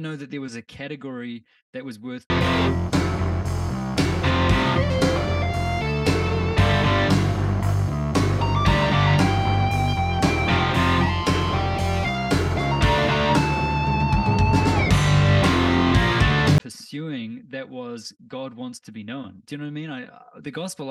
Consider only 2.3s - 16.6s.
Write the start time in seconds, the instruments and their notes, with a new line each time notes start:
Already playing: lead electric guitar B4
2.41 fingered electric bass F1, distorted electric guitar F2 C3 F3, open hi-hat
2.92 fingered electric bass F1, snare, open hi-hat
3.18 fingered electric bass F1
3.44 fingered electric bass F1, open hi-hat
3.71 fingered electric bass C2
3.97 fingered electric bass F1, snare, open hi-hat
4.23 fingered electric bass F1, distorted electric guitar F2 C3 F3, snare
4.49 fingered electric bass C2, distorted electric guitar F2 C3 F3, kick, open hi-hat
4.76 fingered electric bass F1, lead electric guitar D5
4.89 lead electric guitar C5, snare
5.01 fingered electric bass F1, snare, open hi-hat
5.17 lead electric guitar D5
5.27 fingered electric bass F1
5.42 lead electric guitar F5
5.53 fingered electric bass F1, open hi-hat
5.80 fingered electric bass D2, lead electric guitar A4
6.06 fingered electric bass F1, snare, open hi-hat
6.57 fingered electric bass G1, distorted electric guitar G2 D3 G3, kick, open hi-hat
6.83 distorted electric guitar G2 D3 G3
7.09 fingered electric bass G1, snare, open hi-hat
7.35 fingered electric bass G1
7.62 fingered electric bass G1, open hi-hat
7.88 fingered electric bass D2
8.13 fingered electric bass G1, snare, open hi-hat
8.40 fingered electric bass G1, lead electric guitar A#5
8.56 lead electric guitar D6
8.66 fingered electric bass D2, distorted electric guitar G2 D3 G3, lead electric guitar A#5, kick, open hi-hat
8.81 lead electric guitar A#5
8.91 fingered electric bass G1, distorted electric guitar G2 D3 G3, lead electric guitar D6
9.07 lead electric guitar A#5
9.18 fingered electric bass G1, lead electric guitar G5, snare, open hi-hat
9.45 fingered electric bass G1
9.70 fingered electric bass G1, open hi-hat
9.96 fingered electric bass F1
10.22 fingered electric bass E1, snare, open hi-hat
10.48 fingered electric bass F1, distorted electric guitar F2 C3 F3, snare
10.74 fingered electric bass F1, distorted electric guitar F2 C3 F3, open hi-hat
11.01 lead electric guitar A5 C6
11.26 fingered electric bass F1, lead electric guitar A5 C6, snare, open hi-hat
11.52 fingered electric bass F1, lead electric guitar D5 G5
11.78 fingered electric bass F1, lead electric guitar D5 G5, open hi-hat
12.04 fingered electric bass C2, lead electric guitar F5
12.30 fingered electric bass F1, snare, open hi-hat
12.56 fingered electric bass C#2, lead electric guitar F5, snare
12.71 lead electric guitar A#5
12.82 fingered electric bass D2, distorted electric guitar D3 A3 D4, kick, open hi-hat
12.98 lead electric guitar F5
13.08 fingered electric bass D2, distorted electric guitar D3 A3 D4, lead electric guitar A#5
13.34 fingered electric bass D2, lead electric guitar A5, snare, open hi-hat
13.60 fingered electric bass D2
13.86 fingered electric bass D2, high tom
14.00 high tom
14.12 fingered electric bass C2, kick
14.26 mid tom
14.39 fingered electric bass F#1, kick
14.53 snare
14.65 snare
14.78 floor tom
14.90 fingered electric bass G1, distorted electric guitar G2 D3 G3, kick, crash
15.42 fingered electric bass F1, distorted electric guitar F2 C3 F3, snare, open hi-hat
15.93 fingered electric bass A#1, distorted electric guitar A#2 F3 A#3, kick, open hi-hat
16.20 fingered electric bass D2, distorted electric guitar D3 A3 D4, kick
16.45 fingered electric bass G1, distorted electric guitar G2 D3, snare, open hi-hat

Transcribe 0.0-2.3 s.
know that there was a category that was worth